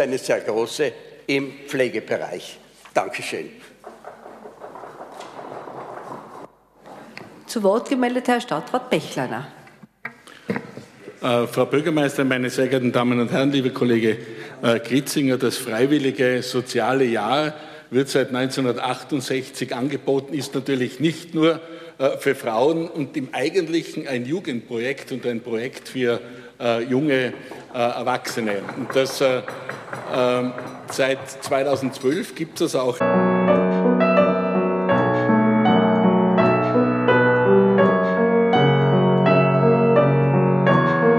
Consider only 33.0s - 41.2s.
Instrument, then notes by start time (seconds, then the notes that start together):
grand piano
Already playing: B1 F#2 B3 C#5 D5 E5
33.14 F#3
33.48 F#2 D5
33.84 B3
34.00 E5
34.17 F#2 D5
34.55 F#3
34.89 B1 C#5
35.29 A3
35.65 F#2 F#5
36.04 F#3
36.38 B1 E5
36.74 B3
37.08 B2 B4
37.45 G3
37.78 F#2 C#5
38.17 A#3
38.53 C#3 F#5
38.92 F#3
39.26 C#3 E5
39.62 A#3
39.96 C#3 D5
40.34 F#3
40.67 E2 C#5
41.02 A#3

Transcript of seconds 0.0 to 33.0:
eine sehr große im Pflegebereich. Dankeschön. Zu Wort gemeldet Herr Stadtrat Bechleiner. Äh, Frau Bürgermeisterin, meine sehr geehrten Damen und Herren, liebe Kollege äh, Gritzinger, das freiwillige soziale Jahr wird seit 1968 angeboten, ist natürlich nicht nur äh, für Frauen und im Eigentlichen ein Jugendprojekt und ein Projekt für äh, junge äh, Erwachsene. Und das, ähm, seit 2012 gibt es auch